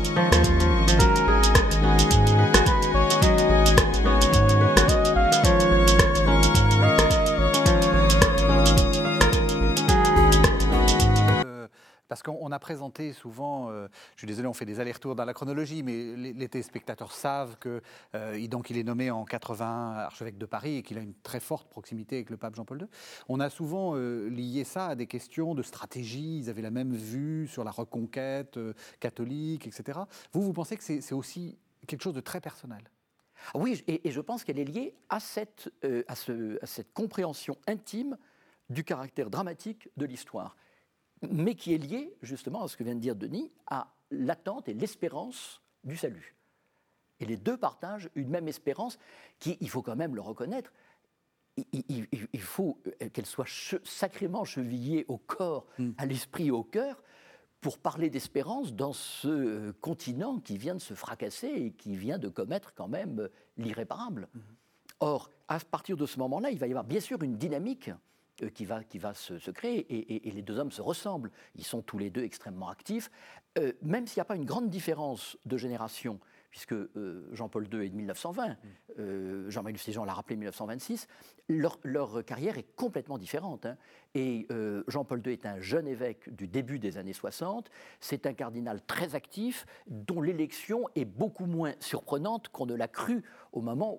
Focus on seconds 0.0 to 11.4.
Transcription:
Already playing: tine electric piano D#3 G#3 C#4 F4, kora F3 C#4, string section A#4 C#5 D#5 C#6
0.05 closed hi-hat, shaker
0.16 kora F3
0.32 analog synth bass D#2, kora F3, cross-stick, closed hi-hat, shaker
0.44 kora F4, kick, closed hi-hat, shaker
0.60 kora F3, closed hi-hat, shaker
0.72 analog synth bass G#1
0.88 kora F3, closed hi-hat, shaker
0.97 tine electric piano D#3 G#3 C#4, kora F#3, string section G#4 F#5 G#5, muted trumpet A#4, kick, closed hi-hat, shaker
1.01 tine electric piano F#4
1.16 closed hi-hat, shaker
1.27 analog synth bass G#1, kora G#4
1.43 closed hi-hat, shaker
1.55 kick, cross-stick, closed hi-hat, shaker
1.71 analog synth bass G#1, closed hi-hat, shaker
1.81 tine electric piano D#3 G#3 C#4 F#4, kora B3, muted trumpet G#4
1.99 closed hi-hat, shaker
2.11 analog synth bass G#2, kick, closed hi-hat, shaker
2.27 closed hi-hat, shaker
2.39 kora B4
2.54 analog synth bass G#1, kora F#4, cross-stick, closed hi-hat, shaker
2.66 kora F#4, muted trumpet B4, kick, closed hi-hat, shaker
2.82 closed hi-hat, shaker
2.94 analog synth bass G#1, muted trumpet C#5
3.10 kora B3, closed hi-hat, shaker
3.20 tine electric piano D#3 G#3 C#4 F#4, kora F#3, muted trumpet D#5, kick, closed hi-hat, shaker
3.38 closed hi-hat, shaker
3.49 analog synth bass G#1, kora G#4
3.66 closed hi-hat, shaker
3.77 kick, cross-stick, closed hi-hat, shaker
3.93 analog synth bass G#1, closed hi-hat, shaker
4.03 tine electric piano D#3 G#3 C#4, kora B3, muted trumpet C#5
4.07 tine electric piano F#4
4.22 closed hi-hat, shaker
4.33 analog synth bass G#2, kick, closed hi-hat, shaker
4.49 closed hi-hat, shaker
4.61 kora B4
4.76 analog synth bass G#1, kora F#4, cross-stick, closed hi-hat, shaker
4.88 kora F#4, muted trumpet D#5, kick, closed hi-hat, shaker
5.05 closed hi-hat, shaker
5.16 analog synth bass G#1, muted trumpet F5
5.32 kora B3, closed hi-hat, shaker
5.42 tine electric piano D#3 G#3 C#4 F4, kora F3, string section A#4 C#5 F5 C#6, muted trumpet C#5, kick, closed hi-hat, shaker
5.60 closed hi-hat, shaker
5.71 analog synth bass G#1, kora C#5
5.88 closed hi-hat, shaker
5.99 kick, cross-stick, closed hi-hat, shaker
6.15 analog synth bass G#1, closed hi-hat, shaker
6.25 tine electric piano D#3 G#3 C#4, kora C#4, muted trumpet A#4
6.29 tine electric piano F4
6.43 closed hi-hat, shaker
6.54 analog synth bass G#2, kick, closed hi-hat, shaker
6.71 closed hi-hat, shaker
6.83 muted trumpet D#5, kora F5
6.98 analog synth bass G#1, kora A#4, cross-stick, closed hi-hat, shaker
7.10 kora A#4, kick, closed hi-hat, shaker
7.26 closed hi-hat, shaker
7.38 analog synth bass G#1, muted trumpet C#5
7.54 kora C#4, closed hi-hat, shaker
7.64 tine electric piano D#3 G#3 C#4 F4, kora F3, string section D#6, kick, closed hi-hat, shaker
7.82 closed hi-hat, shaker
7.93 analog synth bass G#1, kora C#5
8.10 closed hi-hat, shaker
8.21 kick, cross-stick, closed hi-hat, shaker
8.37 analog synth bass G#1, closed hi-hat, shaker
8.47 tine electric piano D#3 G#3 C#4, kora C#4
8.51 tine electric piano F4
8.66 closed hi-hat, shaker
8.77 analog synth bass D#1, kick, closed hi-hat, shaker
8.93 closed hi-hat, shaker
9.05 kora F5
9.19 analog synth bass G#1, tine electric piano D#3 G#3 C#4 F4, kora A#4, cross-stick, closed hi-hat, shaker
9.33 kora A#4, kick, closed hi-hat, shaker
9.49 closed hi-hat, shaker
9.61 analog synth bass G#1
9.76 kora C#4, closed hi-hat, shaker
9.86 tine electric piano D#3 G#3 C#4, kora F#3, muted trumpet G#4, string section G#4 D#5 F#5 B5, kick, closed hi-hat, shaker
9.90 tine electric piano F#4
10.05 closed hi-hat, shaker
10.16 analog synth bass G#1, kora G#4, djembe bass
10.32 closed hi-hat, djembe tone, shaker
10.44 kick, cross-stick, closed hi-hat, shaker
10.60 analog synth bass G#1, closed hi-hat, shaker
10.67 tine electric piano D#3, muted trumpet G#4
10.71 tine electric piano G#3 C#4 F#4, kora B3, muted trumpet F#4, djembe tone
10.88 closed hi-hat, shaker
11.00 analog synth bass G#2, kick, closed hi-hat, shaker
11.16 closed hi-hat, shaker
11.28 kora B4, djembe slap, djembe tone

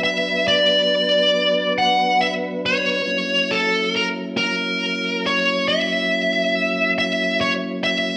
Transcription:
Already playing: tonewheel organ F#3 B3 D4 B4
0.04 lead electric guitar E5
0.48 lead electric guitar D5
1.78 lead electric guitar F#5
2.21 lead electric guitar E5
2.66 lead electric guitar C#5
3.05 tonewheel organ F#3 A#3 C#4 E4
3.51 lead electric guitar A4
3.96 lead electric guitar A#4
4.37 lead electric guitar A#4
5.26 lead electric guitar C#5
5.68 lead electric guitar E5
6.98 lead electric guitar E5
7.41 lead electric guitar C#5
7.84 lead electric guitar E5

